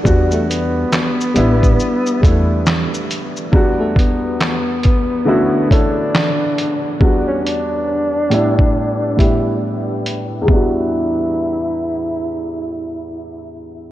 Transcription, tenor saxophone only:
X:1
M:4/4
L:1/16
Q:"Swing 16ths" 1/4=69
K:Edor
V:1 name="Tenor saxophone"
z A, B,8 A,2 z4 | z A, B,8 D6 | z C D8 E2 z4 | E12 z4 |]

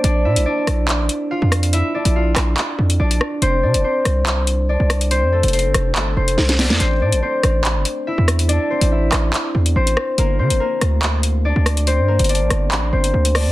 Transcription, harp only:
X:1
M:4/4
L:1/8
Q:1/4=142
K:Aphr
V:1 name="Harp"
[Dd] [Ee] [Dd]4 [Ff]2 | [Ee] [Dd] [Ff]4 [Dd]2 | [Cc] [Dd] [Cc]4 [Dd]2 | [Cc] [A,A] [Cc]2 [A,A] [Cc]2 [Dd] |
[Cc] [Dd] [Cc]4 [Ee]2 | [Dd] [Cc] [Ee]4 [Cc]2 | [B,B] [Cc] [B,B]4 [Dd]2 | [Cc] [B,B] [Dd]2 [B,B] [Cc]2 [Dd] |]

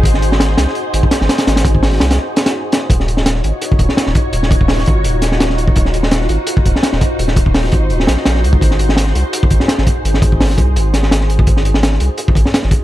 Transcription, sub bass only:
X:1
M:4/4
L:1/16
Q:"Swing 16ths" 1/4=168
K:Abmix
V:1 name="Sub bass" clef=bass
A,,,6 C,, z3 A,,, z2 A,,, z2 | A,,,6 C,,2 z8 | E,,,6 A,,, z3 E,,, z2 E,,, z2 | E,,,6 A,,,2 E,,,8 |
E,,,6 A,,, z3 E,,, z2 E,,, z2 | E,,,6 A,,,2 E,,,2 B,,, z B,,,2 D,,2 | A,,,6 C,, z3 A,,, z2 A,,, z2 | A,,,6 C,,2 A,,,8 |
A,,,6 C,, z3 A,,, z2 A,,, z2 |]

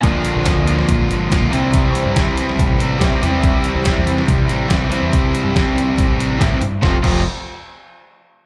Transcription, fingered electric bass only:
X:1
M:4/4
L:1/16
Q:1/4=142
K:F
V:1 name="Fingered electric bass" clef=bass
B,,,3 B,,, z D,,3 B,,2 G,,,2 z B,,, C,,2- | C,,3 G,, z C,,3 A,,,4 C, z E,,2 | C,,3 C,, z E,,3 C,2 A,,,2 z C,, z E,, | C,,2 z G,, z C,,3 A,,,4 A,,2 G,,2 |
F,,, z F,,,2 z12 |]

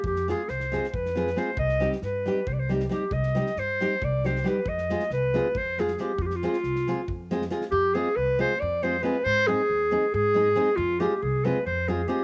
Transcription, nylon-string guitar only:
X:1
M:7/8
L:1/8
Q:1/4=137
K:none
V:1 name="Nylon-string guitar"
z [_A,CF_A] z [A,CFA] z [A,CFA] [A,CFA] | z [G,C_EG] z [G,CEG] z [G,CEG] [G,CEG] | z [G,C_EG] z [G,CEG] z [G,CEG] [G,CEG] | z [_A,CF_A] z [A,CFA] z [A,CFA] [A,CFA] |
z [_A,CF_A] z [A,CFA] z [A,CFA] [A,CFA] | z [_A,CF_A] z [A,CFA] z [A,CFA] [A,CFA] | z [_A,C_E_A] z [A,CEA] z [A,CEA] [A,CEA] | z [_A,CF_A] z [A,CFA] z [A,CFA] [A,CFA] |]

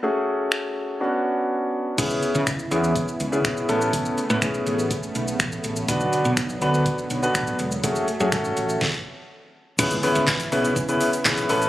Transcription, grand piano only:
X:1
M:4/4
L:1/16
Q:1/4=123
K:C#phr
V:1 name="Grand piano"
[A,CFG]8 [B,CDF]8 | [B,CEG]3 z3 [B,CEG]3 z2 [B,CEG]3 [B,CEA]2- | [B,CEA]2 z [B,CEB] [B,CEG]4 z8 | [B,DFB]3 z3 [B,DFB]3 z2 [B,DFB]3 z2 |
[A,CFG]2 z [A,CFG] [A,CFA]4 z8 | [B,CEGB] z [B,CEGB]2 z2 [B,CEGB]2 z [B,CEGB]2 z [B,CEGB]2 [B,CEAB]2 |]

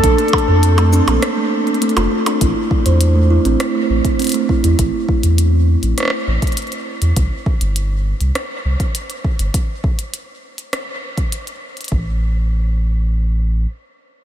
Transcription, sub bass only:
X:1
M:4/4
L:1/16
Q:1/4=101
K:Am
V:1 name="Sub bass" clef=bass
_B,,, z2 F,,4 B,,, z4 z F,,, z2 | A,,, z2 E,,4 A,,, z2 A,,, z4 E,, | A,,, z2 E,,4 A,,, z2 A,,, z4 E,, | C,, z2 G,,,4 C,, z2 C,, z4 G,,, |
z16 | A,,,12 z4 |]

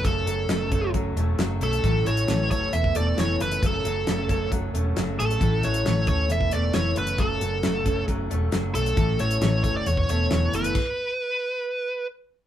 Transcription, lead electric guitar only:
X:1
M:4/4
L:1/16
Q:1/4=135
K:F#m
V:1 name="Lead electric guitar"
A8 z6 A2- | A2 c4 c2 e2 d2 c2 B2 | A8 z6 A2- | A2 c4 c2 e2 d2 c2 B2 |
A8 z6 A2- | A2 c4 c d c2 c4 B2- | B12 z4 |]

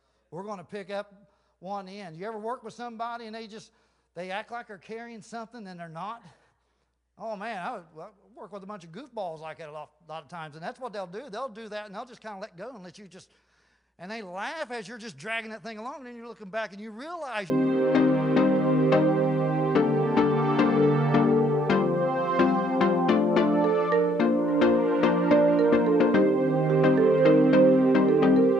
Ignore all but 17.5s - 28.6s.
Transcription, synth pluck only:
X:1
M:4/4
L:1/16
Q:1/4=108
K:Cdor
V:1 name="Synth pluck"
[G,CEc]2 z [G,CEc]2 z [G,CEc]3 z [G,CEc]4- [G,CEc] z | [G,B,DA]2 z [G,B,DA]2 z [G,B,Dc]3 z [G,B,DA]4 [G,CFc]2- | [G,CFc]2 z [G,CFc]2 z [G,CFc]2 [A,DFd]2 [A,DFd]4- [A,DFd] z | [B,DFc]2 z [B,DFc]2 z [B,DFc]2 [B,DFc]2 z [B,DFc]2 [B,DFc] [G,CEc]2- |
[G,CEc]2 z [G,CEc]2 z [G,CEc]2 [G,CEc]2 z [G,CEc]2 [G,CEG]2 z |]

